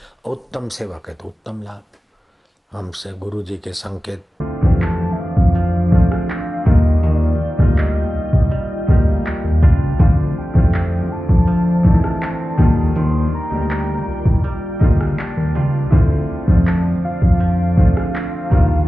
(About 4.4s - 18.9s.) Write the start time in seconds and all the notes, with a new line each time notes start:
Already playing: D3 A3 C4 D4 E4 F4 C5 D5
4.61 F2 E3 A3 C4 D4, kick
4.66 G4
4.81 F3 A5, clap, closed hi-hat
5.13 E5
5.19 F2 F5
5.37 F2, kick
5.55 F3, closed hi-hat
5.91 F3 A3 C4 D4 F5, kick
5.95 F4
6.12 cross-stick
6.29 C4, clap, closed hi-hat
6.65 D#2 D3 D#3 G3 A#3 F4 D#5 F5 G5, kick, closed hi-hat
6.69 F4
7.03 D#2 D#3 D5, closed hi-hat
7.57 D2 G3 A#3 D#4, kick, cross-stick
7.62 F4
7.77 G3 D#5, clap, closed hi-hat
8.15 C2
8.33 C2, kick
8.51 G3, closed hi-hat
8.87 D2 G3 A#3 D#4 F4, kick
8.92 G4
9.25 clap, closed hi-hat
9.45 D#2
9.63 C#2 G3 D4 F4, kick, closed hi-hat
9.98 D2 D3 F3 A3 C4 D4 C5 D5 F5, kick, closed hi-hat
10.03 F4
10.38 G5
10.53 F2 A3 C4 D4 E4, kick
10.58 F4
10.74 F3, clap, closed hi-hat
11.11 F2 A5
11.29 F2, kick
11.48 F3, closed hi-hat
11.83 E3 A3 C4 D4, kick
11.88 D#4
11.94 E4
12.04 cross-stick
12.22 C4, clap, closed hi-hat
12.57 D#2 D#3 G3 A#3 D4 F4 D5 G5, kick, closed hi-hat
12.62 F4
12.96 D#2 D#3 C6, closed hi-hat
13.35 A#5
13.50 D2 G3 A#3 D4 D#4
13.54 G4
13.70 G3, clap, closed hi-hat
14.08 C2
14.26 C2, kick
14.44 G3, closed hi-hat
14.79 D2 G3 A#3 D4 D#4, kick
14.84 F4
15.01 cross-stick
15.18 D4, clap, closed hi-hat
15.37 D#2
15.55 C#2 G3 D4 F4, closed hi-hat
15.90 D2 D3 A3 C4 D4 E4 C5 D5 A5, kick, closed hi-hat
15.95 F4
16.46 F2 F3 A3 C4 D4, kick
16.51 F4
16.66 F3 A5, clap, closed hi-hat
17.04 F2 F5
17.22 F2, kick
17.40 F3, closed hi-hat
17.76 F3 A3 C4 D4 F5, kick
17.81 F4
17.97 cross-stick
18.15 C4, clap, closed hi-hat
18.50 D#2 D3 D#3 G3 A#3 F4 F5 G5, kick, closed hi-hat
18.54 F4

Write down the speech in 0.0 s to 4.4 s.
उत्तम सेवक है तो उत्तम लाभ। हमसे गुरु जी के संकेत